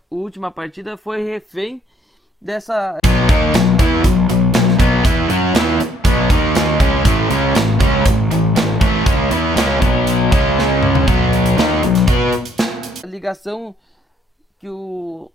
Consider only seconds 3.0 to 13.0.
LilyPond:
<<
  \new Staff \with { instrumentName = "Distorted electric guitar" } { \clef bass \time 4/4 \key b \mixolydian \tempo 4 = 120 <b, fis b>8 <dis ais dis'>8 <b, fis>8 <e b e'>8 <b, fis>8 <b, fis>8 <b, fis>8 <b, fis b>8 | <e b e'>8 <fis cis' fis'>8 <e b e'>8 r8 <b, fis b>8 <dis ais dis'>4 <cis gis cis'>8 | <a, e a>8 <cis gis cis'>8 <a, e>8 <cis gis cis'>8 <a, e>8 <a, e>8 <a, e>8 <a, e a>8 | <cis gis cis'>8 <e b e'>8 <cis gis cis'>8 <b, fis b>4 <cis gis cis'>4. |
<b, fis b>4 <dis ais dis'>8 <b, fis>8 <b fis' b'>8 r4. | }
  \new Staff \with { instrumentName = "Overdriven electric guitar" } { \clef bass \time 4/4 \key b \mixolydian <b, fis b>8 <dis ais dis'>8 <b, fis>8 <e b e'>8 <b, fis>8 <b, fis>8 <b, fis>8 <b, fis b>8 | <e b e'>8 <fis cis' fis'>8 <e b e'>8 r8 <b, fis b>8 <dis ais dis'>4 <cis gis cis'>8 | <a, e a>8 <cis gis cis'>8 <a, e>8 <cis gis cis'>8 <a, e>8 <a, e>8 <a, e>8 <a, e a>8 | <cis gis cis'>8 <e b e'>8 <cis gis cis'>8 <b, fis b>4 <cis gis cis'>4. |
<b, fis b>4 <dis ais dis'>8 <b, fis>8 <b fis' b'>8 r4. | }
  \new Staff \with { instrumentName = "Picked electric bass" } { \clef bass \time 4/4 \key b \mixolydian b,,8 dis,8 b,,8 e,8 b,,8 b,,8 b,,8 b,,8 | e,8 fis,8 e,8 r8 b,,8 dis,4 cis,8 | a,,8 cis,8 a,,8 cis,8 a,,8 a,,8 a,,8 a,,8 | cis,8 e,8 cis,8 b,,4 cis,4. |
b,,4 dis,8 b,,8 b,8 r4. | }
  \new DrumStaff \with { instrumentName = "Drums" } \drummode { \time 4/4 <hh bd>8 <hh bd>8 <hh sn>8 <hh bd>8 <hh bd>8 hh8 <hh sn>16 sn16 <hh bd>8 | <hh bd>8 hh8 <hh sn>8 hh8 <hh bd>8 <hh bd>8 <hh sn>8 <hh bd>8 | <hh bd>8 hh8 <hh sn>8 <hh bd>8 <hh bd>8 hh8 <hh sn>8 <hh bd>8 | <hh bd>8 hh8 <hh sn>8 <hh bd>8 hh8 <hh bd>8 sn8 toml16 tomfh16 |
<hh bd>8 hh16 hh16 <hh sn>8 hh16 <hh sn>16 <hh bd>8 hh16 hh16 <hh sn>8 hh16 hh16 | }
>>